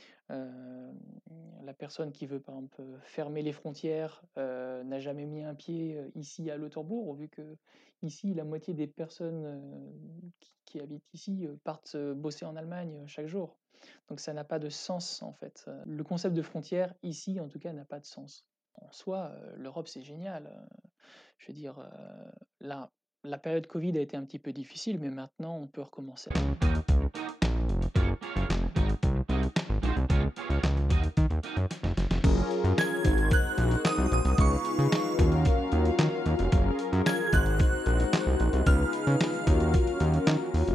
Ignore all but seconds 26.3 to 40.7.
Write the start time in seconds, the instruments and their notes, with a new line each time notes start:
26.35 analog synth bass C#2, snare, clap, closed hi-hat
26.47 muted clean electric guitar stroke
26.61 analog synth bass D#2, clean electric guitar A#3 D#4 F#4 D#5, kick, closed hi-hat
26.74 muted clean electric guitar stroke, closed hi-hat
26.88 analog synth bass C#2, kick, closed hi-hat
27.01 muted clean electric guitar stroke
27.14 clean electric guitar A#3 D#4 F#4 D#5, closed hi-hat
27.28 muted clean electric guitar stroke, closed hi-hat
27.41 analog synth bass A#1, muted clean electric guitar stroke, snare, clap, closed hi-hat
27.55 muted clean electric guitar stroke
27.69 analog synth bass F1, closed hi-hat
27.81 muted clean electric guitar stroke, closed hi-hat
27.95 analog synth bass F#1, clean electric guitar A#3 F4 G#4 C#5, kick, closed hi-hat
28.08 muted clean electric guitar stroke
28.21 clean electric guitar A#3 F4 G#4 C#5, closed hi-hat
28.35 analog synth bass F#1, clean electric guitar A#3 F4 G#4 C#5, closed hi-hat
28.49 analog synth bass F1, snare, clap, closed hi-hat
28.62 muted clean electric guitar stroke
28.75 analog synth bass G#1, clean electric guitar G#3 D#4 F#4 D#5, kick, closed hi-hat
28.89 muted clean electric guitar stroke, closed hi-hat
29.03 analog synth bass C2, kick, closed hi-hat
29.15 muted clean electric guitar stroke
29.29 analog synth bass C2, clean electric guitar G#3 D#4 F#4 D#5, closed hi-hat
29.42 muted clean electric guitar stroke, closed hi-hat
29.56 muted clean electric guitar stroke, snare, clap, closed hi-hat
29.69 analog synth bass G#1, muted clean electric guitar stroke
29.82 analog synth bass A#1, clean electric guitar G#3 D#4 F#4 C5, closed hi-hat
29.95 analog synth bass C2, muted clean electric guitar stroke, closed hi-hat
30.09 analog synth bass C#2, clean electric guitar B3 F4 G#4 C#5, kick, closed hi-hat
30.23 muted clean electric guitar stroke
30.36 clean electric guitar B3 F4 G#4 C#5, closed hi-hat
30.50 analog synth bass C#2, clean electric guitar B3 F4 G#4 C#5, closed hi-hat
30.63 analog synth bass C#2, snare, clap, closed hi-hat
30.77 muted clean electric guitar stroke, closed hi-hat
30.89 analog synth bass D#2, clean electric guitar A#3 D#4 F#4 D#5, kick, closed hi-hat
31.03 muted clean electric guitar stroke, closed hi-hat
31.17 analog synth bass D#3, kick, closed hi-hat
31.30 analog synth bass D#2, muted clean electric guitar stroke, closed hi-hat
31.43 clean electric guitar A#3 D#4 F#4 D#5, closed hi-hat
31.57 analog synth bass F#2, muted clean electric guitar stroke, closed hi-hat
31.70 muted clean electric guitar stroke, snare, closed hi-hat
31.83 analog synth bass F1, muted clean electric guitar stroke, snare
31.97 analog synth bass F#1, snare, closed hi-hat
32.10 analog synth bass F1, muted clean electric guitar stroke, snare, closed hi-hat
32.23 analog synth bass F#1, string section F#3 C#4 F4 G#4 A#4, analog polysynth C#4 F4 G#4 A#4, kick, closed hi-hat, crash
32.51 closed hi-hat
32.64 analog synth bass F#2, closed hi-hat
32.78 synth bell G#6, snare, clap, closed hi-hat
33.03 analog synth bass G#1, string section G#3 C4 F#4, analog polysynth D#4 F#4 A#4 C5, kick, closed hi-hat
33.18 closed hi-hat
33.31 synth bell F#6, kick, closed hi-hat
33.58 analog synth bass A#1, closed hi-hat
33.71 closed hi-hat
33.85 synth bell D#6, snare, clap, closed hi-hat
33.98 analog synth bass C2
34.12 analog synth bass A#1, synth bell D#6, closed hi-hat
34.25 analog synth bass C2, closed hi-hat
34.38 analog synth bass C#2, string section C#3 B3 D#4 F5, analog polysynth D#4 F4 G#4 B4, synth bell C#6, kick, closed hi-hat
34.65 closed hi-hat
34.79 analog synth bass C#3, closed hi-hat
34.92 snare, clap, closed hi-hat
35.17 analog synth bass D#2, string section D#3 F#3 A#3 C#4, analog polysynth C#4 F4 F#4 A#4, kick, closed hi-hat
35.32 closed hi-hat
35.45 kick, closed hi-hat
35.72 analog synth bass D#2, closed hi-hat
35.85 closed hi-hat
35.99 analog synth bass D#3, snare, clap, closed hi-hat
36.26 analog synth bass D#2, closed hi-hat
36.39 analog synth bass F1, closed hi-hat
36.52 analog synth bass F#1, string section F#3 G#4 A#4, analog polysynth C#4 F4 G#4 A#4, kick, closed hi-hat
36.79 closed hi-hat
36.93 analog synth bass F#2, closed hi-hat
37.06 synth bell G#6, snare, clap, closed hi-hat
37.27 synth bell G#6
37.32 analog synth bass G#1, string section G#3 C4 F#4, analog polysynth D#4 F#4 A#4 C5, synth bell F#6, kick, closed hi-hat
37.46 closed hi-hat
37.59 kick, closed hi-hat
37.86 analog synth bass A#1, closed hi-hat
38.00 closed hi-hat
38.13 snare, clap, closed hi-hat
38.26 analog synth bass C2
38.40 analog synth bass A#1, closed hi-hat
38.53 analog synth bass C2, closed hi-hat
38.66 analog synth bass C#2, string section C#3 B3 D#4 F5, analog polysynth D#4 F4 B4, synth bell F6, kick, closed hi-hat
38.93 closed hi-hat
39.07 analog synth bass C#3, closed hi-hat
39.21 snare, clap, closed hi-hat
39.34 closed hi-hat
39.46 analog synth bass D#2, string section D#3 F#3 A#3 C#4, analog polysynth C#4 F4 F#4 A#4, kick, closed hi-hat
39.60 closed hi-hat
39.74 kick, closed hi-hat
39.87 closed hi-hat
40.00 analog synth bass D#2, closed hi-hat
40.14 closed hi-hat
40.27 analog synth bass D#3, snare, clap, closed hi-hat
40.54 analog synth bass D#2, open hi-hat
40.68 analog synth bass F1, closed hi-hat